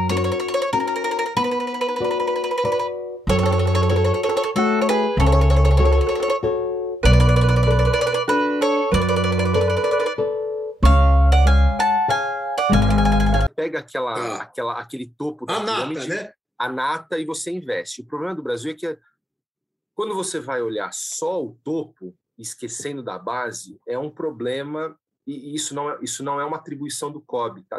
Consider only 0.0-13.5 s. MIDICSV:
0, 0, Header, 1, 5, 480
1, 0, Start_track
1, 0, Key_signature, 2, "minor"
1, 0, Tempo, 635593
1, 1028, Time_signature, 3, 2, 24, 8
1, 2468, Key_signature, 3, "minor"
1, 3432, Tempo, 628272
1, 10250, End_track
2, 0, Start_track
2, 0, Title_t, "Mandolin"
2, 0, Program_c, 0, 25
2, 71, Note_on_c, 0, 73, 94
2, 117, Note_off_c, 0, 73, 0
2, 126, Note_on_c, 0, 73, 70
2, 174, Note_off_c, 0, 73, 0
2, 183, Note_on_c, 0, 73, 63
2, 230, Note_off_c, 0, 73, 0
2, 239, Note_on_c, 0, 73, 65
2, 290, Note_off_c, 0, 73, 0
2, 299, Note_on_c, 0, 73, 70
2, 353, Note_off_c, 0, 73, 0
2, 365, Note_on_c, 0, 73, 70
2, 398, Note_off_c, 0, 73, 0
2, 407, Note_on_c, 0, 73, 85
2, 457, Note_off_c, 0, 73, 0
2, 466, Note_on_c, 0, 73, 78
2, 517, Note_off_c, 0, 73, 0
2, 549, Note_on_c, 0, 70, 76
2, 594, Note_off_c, 0, 70, 0
2, 603, Note_on_c, 0, 70, 53
2, 651, Note_off_c, 0, 70, 0
2, 660, Note_on_c, 0, 70, 61
2, 714, Note_off_c, 0, 70, 0
2, 723, Note_on_c, 0, 70, 70
2, 778, Note_off_c, 0, 70, 0
2, 786, Note_on_c, 0, 70, 73
2, 831, Note_off_c, 0, 70, 0
2, 840, Note_on_c, 0, 70, 64
2, 887, Note_off_c, 0, 70, 0
2, 896, Note_on_c, 0, 70, 74
2, 941, Note_off_c, 0, 70, 0
2, 950, Note_on_c, 0, 70, 52
2, 999, Note_off_c, 0, 70, 0
2, 1032, Note_on_c, 0, 71, 89
2, 1080, Note_off_c, 0, 71, 0
2, 1089, Note_on_c, 0, 71, 66
2, 1134, Note_off_c, 0, 71, 0
2, 1143, Note_on_c, 0, 71, 58
2, 1198, Note_off_c, 0, 71, 0
2, 1208, Note_on_c, 0, 71, 49
2, 1253, Note_off_c, 0, 71, 0
2, 1262, Note_on_c, 0, 71, 47
2, 1307, Note_off_c, 0, 71, 0
2, 1316, Note_on_c, 0, 71, 50
2, 1358, Note_off_c, 0, 71, 0
2, 1367, Note_on_c, 0, 71, 66
2, 1415, Note_off_c, 0, 71, 0
2, 1424, Note_on_c, 0, 71, 41
2, 1471, Note_off_c, 0, 71, 0
2, 1480, Note_on_c, 0, 71, 51
2, 1531, Note_off_c, 0, 71, 0
2, 1544, Note_on_c, 0, 71, 42
2, 1582, Note_off_c, 0, 71, 0
2, 1591, Note_on_c, 0, 71, 50
2, 1646, Note_off_c, 0, 71, 0
2, 1658, Note_on_c, 0, 71, 46
2, 1709, Note_off_c, 0, 71, 0
2, 1717, Note_on_c, 0, 71, 45
2, 1767, Note_off_c, 0, 71, 0
2, 1779, Note_on_c, 0, 71, 47
2, 1824, Note_off_c, 0, 71, 0
2, 1841, Note_on_c, 0, 71, 55
2, 1882, Note_off_c, 0, 71, 0
2, 1895, Note_on_c, 0, 71, 45
2, 1937, Note_off_c, 0, 71, 0
2, 1946, Note_on_c, 0, 71, 64
2, 1989, Note_off_c, 0, 71, 0
2, 2053, Note_on_c, 0, 71, 57
2, 2101, Note_off_c, 0, 71, 0
2, 2110, Note_on_c, 0, 71, 50
2, 2161, Note_off_c, 0, 71, 0
2, 2488, Note_on_c, 0, 73, 101
2, 2533, Note_off_c, 0, 73, 0
2, 2558, Note_on_c, 0, 73, 71
2, 2598, Note_off_c, 0, 73, 0
2, 2610, Note_on_c, 0, 73, 67
2, 2653, Note_off_c, 0, 73, 0
2, 2661, Note_on_c, 0, 73, 59
2, 2705, Note_off_c, 0, 73, 0
2, 2714, Note_on_c, 0, 73, 60
2, 2761, Note_off_c, 0, 73, 0
2, 2773, Note_on_c, 0, 73, 62
2, 2817, Note_off_c, 0, 73, 0
2, 2831, Note_on_c, 0, 73, 77
2, 2874, Note_off_c, 0, 73, 0
2, 2891, Note_on_c, 0, 73, 46
2, 2931, Note_off_c, 0, 73, 0
2, 2941, Note_on_c, 0, 73, 57
2, 2982, Note_off_c, 0, 73, 0
2, 2991, Note_on_c, 0, 73, 50
2, 3041, Note_off_c, 0, 73, 0
2, 3055, Note_on_c, 0, 73, 57
2, 3102, Note_off_c, 0, 73, 0
2, 3128, Note_on_c, 0, 73, 55
2, 3168, Note_off_c, 0, 73, 0
2, 3197, Note_on_c, 0, 73, 69
2, 3232, Note_off_c, 0, 73, 0
2, 3243, Note_on_c, 0, 73, 58
2, 3280, Note_off_c, 0, 73, 0
2, 3299, Note_on_c, 0, 73, 77
2, 3335, Note_off_c, 0, 73, 0
2, 3349, Note_on_c, 0, 73, 72
2, 3387, Note_off_c, 0, 73, 0
2, 3442, Note_on_c, 0, 69, 80
2, 3619, Note_off_c, 0, 69, 0
2, 3639, Note_on_c, 0, 73, 64
2, 3687, Note_off_c, 0, 73, 0
2, 3695, Note_on_c, 0, 71, 98
2, 3926, Note_off_c, 0, 71, 0
2, 3931, Note_on_c, 0, 73, 89
2, 3973, Note_off_c, 0, 73, 0
2, 3982, Note_on_c, 0, 73, 63
2, 4017, Note_off_c, 0, 73, 0
2, 4027, Note_on_c, 0, 73, 69
2, 4082, Note_off_c, 0, 73, 0
2, 4095, Note_on_c, 0, 73, 63
2, 4146, Note_off_c, 0, 73, 0
2, 4162, Note_on_c, 0, 73, 66
2, 4202, Note_off_c, 0, 73, 0
2, 4211, Note_on_c, 0, 73, 61
2, 4257, Note_off_c, 0, 73, 0
2, 4275, Note_on_c, 0, 73, 65
2, 4311, Note_off_c, 0, 73, 0
2, 4320, Note_on_c, 0, 73, 48
2, 4361, Note_off_c, 0, 73, 0
2, 4370, Note_on_c, 0, 73, 62
2, 4419, Note_off_c, 0, 73, 0
2, 4432, Note_on_c, 0, 73, 50
2, 4477, Note_off_c, 0, 73, 0
2, 4487, Note_on_c, 0, 73, 50
2, 4537, Note_off_c, 0, 73, 0
2, 4551, Note_on_c, 0, 73, 47
2, 4598, Note_off_c, 0, 73, 0
2, 4610, Note_on_c, 0, 73, 59
2, 4652, Note_off_c, 0, 73, 0
2, 4661, Note_on_c, 0, 73, 51
2, 4707, Note_off_c, 0, 73, 0
2, 4716, Note_on_c, 0, 73, 66
2, 4761, Note_off_c, 0, 73, 0
2, 4770, Note_on_c, 0, 73, 62
2, 4815, Note_off_c, 0, 73, 0
2, 5349, Note_on_c, 0, 74, 108
2, 5399, Note_off_c, 0, 74, 0
2, 5408, Note_on_c, 0, 74, 81
2, 5450, Note_off_c, 0, 74, 0
2, 5460, Note_on_c, 0, 74, 90
2, 5515, Note_off_c, 0, 74, 0
2, 5527, Note_on_c, 0, 74, 70
2, 5575, Note_off_c, 0, 74, 0
2, 5585, Note_on_c, 0, 74, 71
2, 5614, Note_off_c, 0, 74, 0
2, 5623, Note_on_c, 0, 74, 65
2, 5670, Note_off_c, 0, 74, 0
2, 5679, Note_on_c, 0, 74, 67
2, 5728, Note_off_c, 0, 74, 0
2, 5737, Note_on_c, 0, 74, 53
2, 5779, Note_off_c, 0, 74, 0
2, 5788, Note_on_c, 0, 74, 61
2, 5837, Note_off_c, 0, 74, 0
2, 5847, Note_on_c, 0, 74, 55
2, 5901, Note_off_c, 0, 74, 0
2, 5910, Note_on_c, 0, 74, 56
2, 5949, Note_off_c, 0, 74, 0
2, 5958, Note_on_c, 0, 74, 53
2, 6013, Note_off_c, 0, 74, 0
2, 6022, Note_on_c, 0, 74, 72
2, 6072, Note_off_c, 0, 74, 0
2, 6081, Note_on_c, 0, 74, 72
2, 6114, Note_off_c, 0, 74, 0
2, 6123, Note_on_c, 0, 74, 74
2, 6172, Note_off_c, 0, 74, 0
2, 6181, Note_on_c, 0, 74, 76
2, 6236, Note_off_c, 0, 74, 0
2, 6294, Note_on_c, 0, 71, 83
2, 6528, Note_off_c, 0, 71, 0
2, 6546, Note_on_c, 0, 73, 93
2, 6762, Note_off_c, 0, 73, 0
2, 6790, Note_on_c, 0, 74, 99
2, 6838, Note_off_c, 0, 74, 0
2, 6847, Note_on_c, 0, 74, 64
2, 6892, Note_off_c, 0, 74, 0
2, 6901, Note_on_c, 0, 74, 68
2, 6951, Note_off_c, 0, 74, 0
2, 6960, Note_on_c, 0, 74, 61
2, 7008, Note_off_c, 0, 74, 0
2, 7017, Note_on_c, 0, 74, 59
2, 7067, Note_off_c, 0, 74, 0
2, 7082, Note_on_c, 0, 74, 51
2, 7127, Note_off_c, 0, 74, 0
2, 7135, Note_on_c, 0, 74, 63
2, 7174, Note_off_c, 0, 74, 0
2, 7183, Note_on_c, 0, 74, 44
2, 7231, Note_off_c, 0, 74, 0
2, 7251, Note_on_c, 0, 74, 55
2, 7295, Note_off_c, 0, 74, 0
2, 7303, Note_on_c, 0, 74, 52
2, 7351, Note_off_c, 0, 74, 0
2, 7367, Note_on_c, 0, 74, 53
2, 7413, Note_off_c, 0, 74, 0
2, 7420, Note_on_c, 0, 74, 46
2, 7468, Note_off_c, 0, 74, 0
2, 7478, Note_on_c, 0, 74, 51
2, 7523, Note_off_c, 0, 74, 0
2, 7532, Note_on_c, 0, 74, 50
2, 7579, Note_off_c, 0, 74, 0
2, 7597, Note_on_c, 0, 74, 52
2, 7639, Note_off_c, 0, 74, 0
2, 7646, Note_on_c, 0, 74, 64
2, 7690, Note_off_c, 0, 74, 0
2, 8251, Note_on_c, 0, 77, 104
2, 8582, Note_off_c, 0, 77, 0
2, 8608, Note_on_c, 0, 78, 88
2, 8711, Note_off_c, 0, 78, 0
2, 8722, Note_on_c, 0, 80, 83
2, 8972, Note_off_c, 0, 80, 0
2, 8975, Note_on_c, 0, 81, 88
2, 9204, Note_off_c, 0, 81, 0
2, 9207, Note_on_c, 0, 80, 95
2, 9565, Note_off_c, 0, 80, 0
2, 9569, Note_on_c, 0, 78, 80
2, 9671, Note_off_c, 0, 78, 0
2, 9687, Note_on_c, 0, 80, 91
2, 9735, Note_off_c, 0, 80, 0
2, 9754, Note_on_c, 0, 80, 70
2, 9798, Note_off_c, 0, 80, 0
2, 9818, Note_on_c, 0, 80, 83
2, 9859, Note_off_c, 0, 80, 0
2, 9877, Note_on_c, 0, 80, 62
2, 9918, Note_off_c, 0, 80, 0
2, 9931, Note_on_c, 0, 80, 74
2, 9971, Note_off_c, 0, 80, 0
2, 9983, Note_on_c, 0, 80, 67
2, 10023, Note_off_c, 0, 80, 0
2, 10044, Note_on_c, 0, 80, 70
2, 10081, Note_off_c, 0, 80, 0
2, 10093, Note_on_c, 0, 80, 54
2, 10132, Note_off_c, 0, 80, 0
2, 10151, Note_on_c, 0, 80, 64
2, 10190, Note_off_c, 0, 80, 0
2, 10202, Note_on_c, 0, 80, 55
2, 10243, Note_off_c, 0, 80, 0
2, 10250, End_track
3, 0, Start_track
3, 0, Title_t, "Mandolin"
3, 0, Program_c, 1, 25
3, 2487, Note_on_c, 1, 69, 82
3, 2527, Note_off_c, 1, 69, 0
3, 2536, Note_on_c, 1, 69, 59
3, 2582, Note_off_c, 1, 69, 0
3, 2592, Note_on_c, 1, 69, 70
3, 2643, Note_off_c, 1, 69, 0
3, 2654, Note_on_c, 1, 69, 53
3, 2696, Note_off_c, 1, 69, 0
3, 2705, Note_on_c, 1, 69, 48
3, 2750, Note_off_c, 1, 69, 0
3, 2759, Note_on_c, 1, 69, 51
3, 2809, Note_off_c, 1, 69, 0
3, 2824, Note_on_c, 1, 69, 53
3, 2870, Note_off_c, 1, 69, 0
3, 2883, Note_on_c, 1, 69, 51
3, 2927, Note_off_c, 1, 69, 0
3, 2954, Note_on_c, 1, 69, 51
3, 2990, Note_off_c, 1, 69, 0
3, 2999, Note_on_c, 1, 69, 53
3, 3045, Note_off_c, 1, 69, 0
3, 3060, Note_on_c, 1, 69, 52
3, 3105, Note_off_c, 1, 69, 0
3, 3122, Note_on_c, 1, 69, 51
3, 3165, Note_off_c, 1, 69, 0
3, 3199, Note_on_c, 1, 69, 55
3, 3230, Note_off_c, 1, 69, 0
3, 3239, Note_on_c, 1, 69, 57
3, 3278, Note_off_c, 1, 69, 0
3, 3294, Note_on_c, 1, 69, 61
3, 3332, Note_off_c, 1, 69, 0
3, 3355, Note_on_c, 1, 69, 58
3, 3390, Note_off_c, 1, 69, 0
3, 3459, Note_on_c, 1, 66, 66
3, 3627, Note_off_c, 1, 66, 0
3, 3637, Note_on_c, 1, 69, 51
3, 3683, Note_off_c, 1, 69, 0
3, 3702, Note_on_c, 1, 68, 68
3, 3907, Note_off_c, 1, 68, 0
3, 3933, Note_on_c, 1, 69, 73
3, 3978, Note_off_c, 1, 69, 0
3, 3986, Note_on_c, 1, 69, 49
3, 4033, Note_off_c, 1, 69, 0
3, 4044, Note_on_c, 1, 69, 54
3, 4091, Note_off_c, 1, 69, 0
3, 4111, Note_on_c, 1, 69, 42
3, 4154, Note_off_c, 1, 69, 0
3, 4167, Note_on_c, 1, 69, 47
3, 4208, Note_off_c, 1, 69, 0
3, 4219, Note_on_c, 1, 69, 46
3, 4261, Note_off_c, 1, 69, 0
3, 4270, Note_on_c, 1, 69, 54
3, 4314, Note_off_c, 1, 69, 0
3, 4327, Note_on_c, 1, 69, 43
3, 4369, Note_off_c, 1, 69, 0
3, 4383, Note_on_c, 1, 69, 48
3, 4416, Note_off_c, 1, 69, 0
3, 4425, Note_on_c, 1, 69, 48
3, 4470, Note_off_c, 1, 69, 0
3, 4479, Note_on_c, 1, 69, 58
3, 4516, Note_off_c, 1, 69, 0
3, 4525, Note_on_c, 1, 69, 48
3, 4584, Note_off_c, 1, 69, 0
3, 4594, Note_on_c, 1, 69, 57
3, 4621, Note_off_c, 1, 69, 0
3, 4630, Note_on_c, 1, 69, 46
3, 4687, Note_off_c, 1, 69, 0
3, 4696, Note_on_c, 1, 69, 55
3, 4751, Note_off_c, 1, 69, 0
3, 4759, Note_on_c, 1, 69, 47
3, 4809, Note_off_c, 1, 69, 0
3, 5331, Note_on_c, 1, 71, 96
3, 5387, Note_off_c, 1, 71, 0
3, 5396, Note_on_c, 1, 71, 73
3, 5454, Note_off_c, 1, 71, 0
3, 5465, Note_on_c, 1, 71, 71
3, 5509, Note_off_c, 1, 71, 0
3, 5518, Note_on_c, 1, 71, 45
3, 5573, Note_off_c, 1, 71, 0
3, 5581, Note_on_c, 1, 71, 61
3, 5631, Note_off_c, 1, 71, 0
3, 5639, Note_on_c, 1, 71, 55
3, 5679, Note_off_c, 1, 71, 0
3, 5688, Note_on_c, 1, 71, 60
3, 5732, Note_off_c, 1, 71, 0
3, 5741, Note_on_c, 1, 71, 53
3, 5791, Note_off_c, 1, 71, 0
3, 5817, Note_on_c, 1, 71, 51
3, 5845, Note_off_c, 1, 71, 0
3, 5854, Note_on_c, 1, 71, 44
3, 5907, Note_off_c, 1, 71, 0
3, 5915, Note_on_c, 1, 71, 51
3, 5963, Note_off_c, 1, 71, 0
3, 5972, Note_on_c, 1, 71, 60
3, 6007, Note_off_c, 1, 71, 0
3, 6017, Note_on_c, 1, 71, 63
3, 6066, Note_off_c, 1, 71, 0
3, 6075, Note_on_c, 1, 71, 58
3, 6109, Note_off_c, 1, 71, 0
3, 6119, Note_on_c, 1, 71, 70
3, 6159, Note_off_c, 1, 71, 0
3, 6168, Note_on_c, 1, 71, 56
3, 6229, Note_off_c, 1, 71, 0
3, 6284, Note_on_c, 1, 66, 63
3, 6523, Note_off_c, 1, 66, 0
3, 6539, Note_on_c, 1, 69, 73
3, 6759, Note_off_c, 1, 69, 0
3, 6772, Note_on_c, 1, 71, 74
3, 6824, Note_off_c, 1, 71, 0
3, 6833, Note_on_c, 1, 71, 46
3, 6890, Note_off_c, 1, 71, 0
3, 6907, Note_on_c, 1, 71, 56
3, 6952, Note_off_c, 1, 71, 0
3, 6961, Note_on_c, 1, 71, 44
3, 7008, Note_off_c, 1, 71, 0
3, 7017, Note_on_c, 1, 71, 44
3, 7062, Note_off_c, 1, 71, 0
3, 7071, Note_on_c, 1, 71, 43
3, 7114, Note_off_c, 1, 71, 0
3, 7124, Note_on_c, 1, 71, 43
3, 7167, Note_off_c, 1, 71, 0
3, 7176, Note_on_c, 1, 71, 41
3, 7227, Note_off_c, 1, 71, 0
3, 7243, Note_on_c, 1, 71, 46
3, 7283, Note_off_c, 1, 71, 0
3, 7293, Note_on_c, 1, 71, 37
3, 7342, Note_off_c, 1, 71, 0
3, 7351, Note_on_c, 1, 71, 49
3, 7404, Note_off_c, 1, 71, 0
3, 7427, Note_on_c, 1, 71, 46
3, 7463, Note_off_c, 1, 71, 0
3, 7472, Note_on_c, 1, 71, 53
3, 7522, Note_off_c, 1, 71, 0
3, 7543, Note_on_c, 1, 71, 50
3, 7584, Note_off_c, 1, 71, 0
3, 7603, Note_on_c, 1, 71, 58
3, 7630, Note_off_c, 1, 71, 0
3, 7639, Note_on_c, 1, 71, 46
3, 7687, Note_off_c, 1, 71, 0
3, 8236, Note_on_c, 1, 73, 73
3, 8574, Note_off_c, 1, 73, 0
3, 8613, Note_on_c, 1, 74, 65
3, 8713, Note_off_c, 1, 74, 0
3, 8721, Note_on_c, 1, 77, 71
3, 8950, Note_off_c, 1, 77, 0
3, 8969, Note_on_c, 1, 78, 80
3, 9181, Note_off_c, 1, 78, 0
3, 9199, Note_on_c, 1, 77, 65
3, 9535, Note_off_c, 1, 77, 0
3, 9572, Note_on_c, 1, 74, 71
3, 9673, Note_off_c, 1, 74, 0
3, 9695, Note_on_c, 1, 77, 95
3, 9739, Note_off_c, 1, 77, 0
3, 9750, Note_on_c, 1, 77, 50
3, 9795, Note_off_c, 1, 77, 0
3, 9805, Note_on_c, 1, 77, 56
3, 9852, Note_off_c, 1, 77, 0
3, 9872, Note_on_c, 1, 77, 42
3, 9915, Note_off_c, 1, 77, 0
3, 9932, Note_on_c, 1, 77, 54
3, 9971, Note_off_c, 1, 77, 0
3, 9990, Note_on_c, 1, 77, 54
3, 10027, Note_off_c, 1, 77, 0
3, 10046, Note_on_c, 1, 77, 57
3, 10082, Note_off_c, 1, 77, 0
3, 10112, Note_on_c, 1, 77, 45
3, 10131, Note_off_c, 1, 77, 0
3, 10141, Note_on_c, 1, 77, 56
3, 10181, Note_off_c, 1, 77, 0
3, 10191, Note_on_c, 1, 77, 42
3, 10240, Note_off_c, 1, 77, 0
3, 10250, End_track
4, 0, Start_track
4, 0, Title_t, "Nylon-string guitar"
4, 0, Program_c, 2, 24
4, 78, Note_on_c, 2, 61, 40
4, 82, Note_on_c, 2, 66, 34
4, 85, Note_on_c, 2, 70, 47
4, 457, Note_off_c, 2, 61, 0
4, 460, Note_off_c, 2, 66, 0
4, 462, Note_off_c, 2, 70, 0
4, 550, Note_on_c, 2, 61, 45
4, 556, Note_on_c, 2, 66, 36
4, 557, Note_on_c, 2, 70, 50
4, 933, Note_off_c, 2, 61, 0
4, 935, Note_off_c, 2, 66, 0
4, 937, Note_off_c, 2, 70, 0
4, 1032, Note_on_c, 2, 59, 61
4, 1493, Note_off_c, 2, 59, 0
4, 1513, Note_on_c, 2, 66, 46
4, 1519, Note_on_c, 2, 71, 36
4, 1522, Note_on_c, 2, 74, 46
4, 1895, Note_off_c, 2, 66, 0
4, 1896, Note_off_c, 2, 71, 0
4, 1900, Note_off_c, 2, 74, 0
4, 1992, Note_on_c, 2, 66, 43
4, 1998, Note_on_c, 2, 71, 37
4, 1999, Note_on_c, 2, 74, 39
4, 2375, Note_off_c, 2, 66, 0
4, 2379, Note_off_c, 2, 71, 0
4, 2379, Note_off_c, 2, 74, 0
4, 2481, Note_on_c, 2, 54, 50
4, 2943, Note_off_c, 2, 54, 0
4, 2955, Note_on_c, 2, 66, 41
4, 2965, Note_on_c, 2, 69, 40
4, 2967, Note_on_c, 2, 73, 51
4, 3338, Note_off_c, 2, 66, 0
4, 3344, Note_off_c, 2, 69, 0
4, 3344, Note_off_c, 2, 73, 0
4, 3441, Note_on_c, 2, 57, 46
4, 3444, Note_on_c, 2, 66, 49
4, 3446, Note_on_c, 2, 73, 52
4, 3822, Note_off_c, 2, 57, 0
4, 3823, Note_off_c, 2, 66, 0
4, 3824, Note_off_c, 2, 73, 0
4, 3916, Note_on_c, 2, 49, 58
4, 4379, Note_off_c, 2, 49, 0
4, 4386, Note_on_c, 2, 66, 48
4, 4390, Note_on_c, 2, 69, 43
4, 4393, Note_on_c, 2, 73, 55
4, 4771, Note_off_c, 2, 66, 0
4, 4772, Note_off_c, 2, 69, 0
4, 4772, Note_off_c, 2, 73, 0
4, 4871, Note_on_c, 2, 66, 50
4, 4878, Note_on_c, 2, 69, 41
4, 4880, Note_on_c, 2, 73, 54
4, 5252, Note_off_c, 2, 66, 0
4, 5254, Note_off_c, 2, 69, 0
4, 5257, Note_off_c, 2, 73, 0
4, 5341, Note_on_c, 2, 59, 65
4, 5806, Note_off_c, 2, 59, 0
4, 5821, Note_on_c, 2, 69, 43
4, 5822, Note_on_c, 2, 71, 44
4, 5826, Note_on_c, 2, 74, 53
4, 6204, Note_off_c, 2, 69, 0
4, 6204, Note_off_c, 2, 71, 0
4, 6207, Note_off_c, 2, 74, 0
4, 6286, Note_on_c, 2, 69, 45
4, 6288, Note_on_c, 2, 71, 45
4, 6290, Note_on_c, 2, 62, 49
4, 6675, Note_off_c, 2, 71, 0
4, 6676, Note_off_c, 2, 69, 0
4, 6678, Note_off_c, 2, 62, 0
4, 6773, Note_on_c, 2, 54, 62
4, 7243, Note_off_c, 2, 54, 0
4, 7258, Note_on_c, 2, 69, 51
4, 7260, Note_on_c, 2, 71, 42
4, 7263, Note_on_c, 2, 74, 51
4, 7645, Note_off_c, 2, 69, 0
4, 7645, Note_off_c, 2, 71, 0
4, 7648, Note_off_c, 2, 74, 0
4, 7738, Note_on_c, 2, 69, 43
4, 7741, Note_on_c, 2, 71, 40
4, 7744, Note_on_c, 2, 74, 51
4, 8128, Note_off_c, 2, 71, 0
4, 8129, Note_off_c, 2, 69, 0
4, 8132, Note_off_c, 2, 74, 0
4, 8238, Note_on_c, 2, 61, 61
4, 8703, Note_off_c, 2, 61, 0
4, 8709, Note_on_c, 2, 56, 38
4, 8714, Note_on_c, 2, 73, 41
4, 9096, Note_off_c, 2, 56, 0
4, 9098, Note_off_c, 2, 73, 0
4, 9192, Note_on_c, 2, 68, 45
4, 9197, Note_on_c, 2, 77, 43
4, 9198, Note_on_c, 2, 73, 39
4, 9577, Note_off_c, 2, 68, 0
4, 9578, Note_off_c, 2, 73, 0
4, 9579, Note_off_c, 2, 77, 0
4, 9659, Note_on_c, 2, 56, 62
4, 10130, Note_off_c, 2, 56, 0
4, 10151, Note_on_c, 2, 73, 44
4, 10154, Note_on_c, 2, 68, 45
4, 10159, Note_on_c, 2, 77, 49
4, 10250, Note_off_c, 2, 68, 0
4, 10250, Note_off_c, 2, 73, 0
4, 10250, Note_off_c, 2, 77, 0
4, 10250, End_track
5, 0, Start_track
5, 0, Title_t, "Upright bass"
5, 0, Program_c, 3, 32
5, 0, Note_on_c, 3, 42, 75
5, 217, Note_off_c, 3, 42, 0
5, 2469, Note_on_c, 3, 42, 87
5, 3095, Note_off_c, 3, 42, 0
5, 3910, Note_on_c, 3, 37, 89
5, 4533, Note_off_c, 3, 37, 0
5, 5338, Note_on_c, 3, 35, 90
5, 5961, Note_off_c, 3, 35, 0
5, 6781, Note_on_c, 3, 42, 78
5, 7406, Note_off_c, 3, 42, 0
5, 8231, Note_on_c, 3, 37, 98
5, 8857, Note_off_c, 3, 37, 0
5, 9678, Note_on_c, 3, 32, 92
5, 10250, Note_off_c, 3, 32, 0
5, 10250, End_track
0, 0, End_of_file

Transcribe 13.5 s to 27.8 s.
pega aquela, ah. aquela, aquele topo da a pirâmide, nata, né? a nata e você investe. O problema do Brasil é que quando você vai olhar só o topo, esquecendo da base, é um problema e isso não é, isso não é uma atribuição do COB, tá?